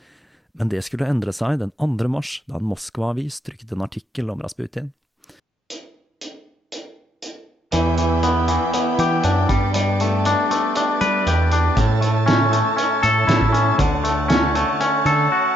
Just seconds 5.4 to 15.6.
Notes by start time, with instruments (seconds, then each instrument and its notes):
5.70 closed hi-hat
6.21 closed hi-hat
6.72 closed hi-hat
7.22 closed hi-hat
7.72 fingered electric bass E2, clean electric guitar E3, transistor combo organ B3 E4 D5 G5, closed hi-hat
7.98 clean electric guitar E3, closed hi-hat
8.23 clean electric guitar B3, closed hi-hat
8.48 clean electric guitar E3, closed hi-hat
8.74 clean electric guitar B3, closed hi-hat
8.98 fingered electric bass E3, clean electric guitar G4, closed hi-hat
9.24 fingered electric bass F#2, clean electric guitar D4, closed hi-hat
9.49 fingered electric bass G2, clean electric guitar G3, transistor combo organ B3 G4 A5, kick, closed hi-hat
9.74 clean electric guitar G3, closed hi-hat
10.00 clean electric guitar A3, closed hi-hat
10.25 clean electric guitar D4, closed hi-hat
10.51 clean electric guitar A3, closed hi-hat
10.76 clean electric guitar D4, closed hi-hat
11.01 fingered electric bass G3, clean electric guitar B4, closed hi-hat
11.26 fingered electric bass E2, clean electric guitar G4, closed hi-hat
11.52 clean electric guitar D4, closed hi-hat
11.75 fingered electric bass A2, clean electric guitar A2, transistor combo organ C#4 A4 E5, kick, closed hi-hat
12.01 clean electric guitar A3, closed hi-hat
12.26 clean electric guitar C#4, snare, closed hi-hat
12.51 clean electric guitar A3, closed hi-hat
12.77 clean electric guitar C#4, closed hi-hat
13.03 fingered electric bass A2, clean electric guitar A4, closed hi-hat
13.27 fingered electric bass A2, clean electric guitar E4, snare, closed hi-hat
13.41 kick
13.52 clean electric guitar C#4, closed hi-hat
13.78 fingered electric bass D2, clean electric guitar D3, transistor combo organ C#5 F#5 A5, kick, closed hi-hat
14.04 clean electric guitar A3, closed hi-hat
14.28 clean electric guitar C#4, snare, closed hi-hat
14.55 clean electric guitar A3, closed hi-hat
14.80 clean electric guitar C#4, closed hi-hat
15.05 fingered electric bass D3, clean electric guitar A4, closed hi-hat
15.32 clean electric guitar F#4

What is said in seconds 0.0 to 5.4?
Men det skulle endre seg den 2. mars, da en Moskva-avis trykket en artikkel om Rasputin.